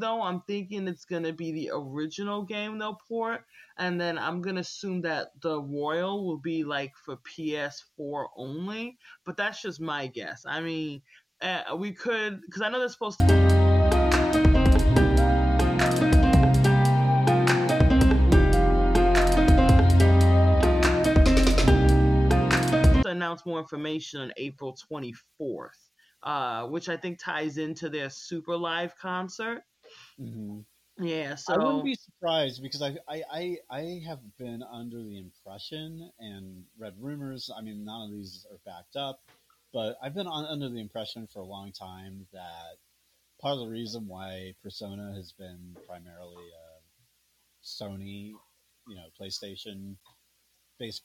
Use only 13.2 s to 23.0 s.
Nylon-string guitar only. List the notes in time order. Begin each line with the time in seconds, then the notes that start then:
13.29 G3 G4
13.92 F3 F4
14.34 D#4 D#5
14.55 C4 C5
14.96 G3 G4
15.59 F3 F4
16.01 D#4 D#5
16.23 C4 C5
16.65 G3 G4
17.27 F3 F4
17.69 D#4 D#5
17.90 C4 C5
18.33 G3 G4
18.95 F3 F4
19.37 D#4 D#5
19.58 C4 C5
20.00 G3 G4
20.63 F3 F4
21.05 D#4 D#5
21.26 C4 C5
21.68 G3 G4
22.31 F3 F4
22.72 D#4 D#5
22.94 C4 C5